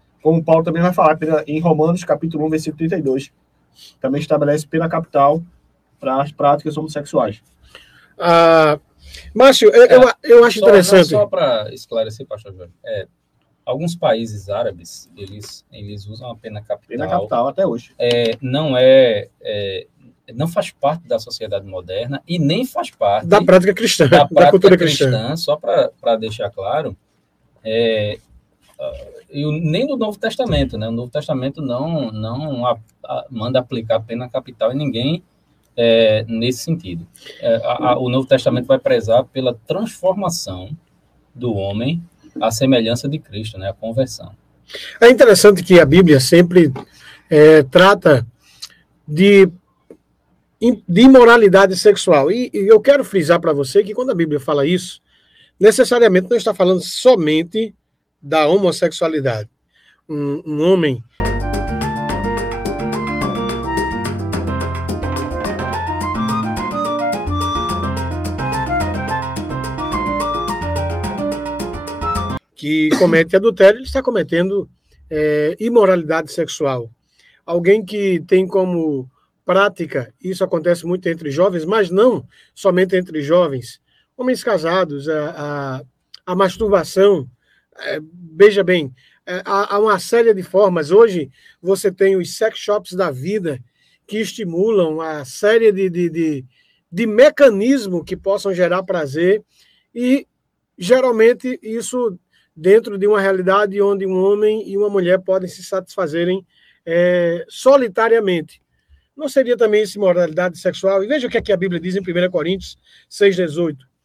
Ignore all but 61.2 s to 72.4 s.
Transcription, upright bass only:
X:1
M:4/4
L:1/8
Q:1/4=215
K:Gm
V:1 name="Upright bass" clef=bass
G,,,3 D,,3 G,,,2- | G,,,3 D,,3 C,,2- | C,,3 G,,3 F,,2- | F,,3 F,,2 E,, F,,2- |
F,,3 A,,3 B,,2- | B,,3 F,,2 E,, F,,2- | F,,3 C,,3 F,,2- | F,,3 C,,2 C,, B,,,2- |
B,,,3 F,,3 =B,,,2- | =B,,,3 F,,2 =E,, F,,2 |]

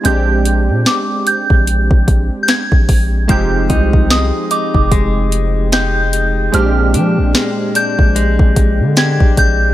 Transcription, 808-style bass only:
X:1
M:4/4
L:1/16
Q:"Swing 16ths" 1/4=74
K:Bbmix
V:1 name="808-style bass" clef=bass
B,,,3 B,, z3 B,,,2 B,,,2 z2 B,,,3 | F,,,2 C,,3 z2 F,,,8- F,,, | B,,,2 F, B,,, z3 B,,,2 B,,,2 D,2 B,,,3 |]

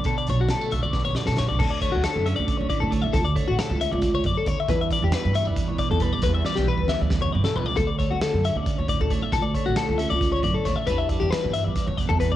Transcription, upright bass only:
X:1
M:7/8
L:1/16
Q:1/4=136
K:D
V:1 name="Upright bass" clef=bass
z2 B,,,2 z2 B,,, B,,,2 B,,, z B,, B,,, B,,, | D,,3 D,, z F,,2 D,, z D,,2 D,,2 D, | D,,2 z A,,, z C,,2 C,,3 F,, z _E,, z | E,,3 E,, z G,,2 E,, z E,,2 E,,2 E, |
E,,2 z B,,, z D,,2 D,,3 G,, z C,, z | D,,3 D,, z F,,2 D,, z D,,2 D,,2 D, | D,,2 z A,,, z C,,2 C,,3 F,, z _E,, z | E,,3 E,, z G,,2 E,, z E,,2 E,,2 z |]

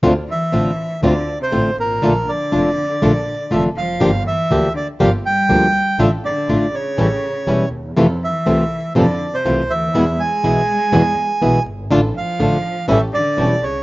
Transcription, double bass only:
X:1
M:4/4
L:1/8
Q:1/4=122
K:Dm
V:1 name="Double bass" clef=bass
D,, z A,,, z D,, z A,,, ^G,,, | B,,, z F,,, z B,,, z F,,, F,,, | G,,, z D,, z G,,, z D,, z | A,,, z A,,, z A,,, z E,,, _E,, |
F,, z C,, z F,, z C,, D,, | E,, z =B,,, z E,, z B,,, G,,, | A,,, z A,,, z A,,, z E,,, C,, |]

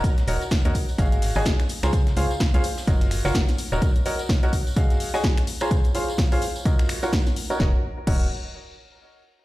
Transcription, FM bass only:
X:1
M:4/4
L:1/16
Q:"Swing 16ths" 1/4=127
K:Ebdor
V:1 name="FM bass" clef=bass
z2 E,,, z2 E,, z2 A,,,3 A,,, z3 D,,- | D,,2 D,, z2 D,, z2 G,,,3 G,,, z3 E,,, | z16 | z16 |
E,,, z3 E,,,2 z8 z2 |]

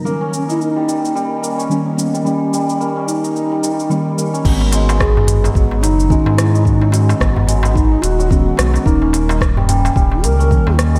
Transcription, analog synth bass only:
X:1
M:4/4
L:1/16
Q:"Swing 16ths" 1/4=109
K:G#m
V:1 name="Analog synth bass" clef=bass
z16 | z16 | G,,,6- G,,, z G,,,2 F,,,2 z G,,3- | G,,3 z G,,,4- G,,, z D,,,3 z B,,, z |
D,,,6- D,,, z D,,,2 C,,2 z D,,3 |]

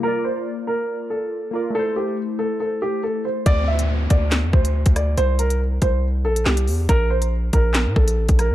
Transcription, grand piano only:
X:1
M:4/4
L:1/8
Q:1/4=140
K:Cmix
V:1 name="Grand piano"
B c z B2 A2 B | A G z A A G A c | d e z d2 c2 d | c B z c z A G2 |
B c z B2 A2 B |]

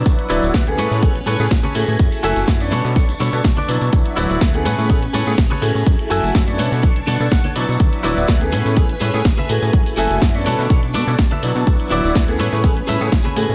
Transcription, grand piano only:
X:1
M:4/4
L:1/16
Q:1/4=124
K:A
V:1 name="Grand piano"
[F,B,DE]2 [F,B,DE]3 [A,B,CG]3 [A,B,CG] z2 [A,B,CG] z2 [A,EFG]2- | [A,EFG]2 [A,EFg]3 [B,CDA]3 [B,CDA] z2 [B,CDA] z2 [F,B,DE]2- | [F,B,DE]2 [F,B,DE]3 [A,B,CG]3 [A,B,CG] z2 [A,B,CG] z2 [A,EFG]2- | [A,EFG]2 [A,EFg]3 [B,CDA]3 [B,CDA] z2 [B,CDA] z2 [F,B,DE]2- |
[F,B,DE]2 [F,B,DE]3 [A,B,CG]3 [A,B,CG] z2 [A,B,CG] z2 [A,EFG]2- | [A,EFG]2 [A,EFg]3 [B,CDA]3 [B,CDA] z2 [B,CDA] z2 [F,B,DE]2- | [F,B,DE]2 [F,B,DE]3 [A,B,CG]3 [A,B,CG] z2 [A,B,CG] z2 [A,EFG]2 |]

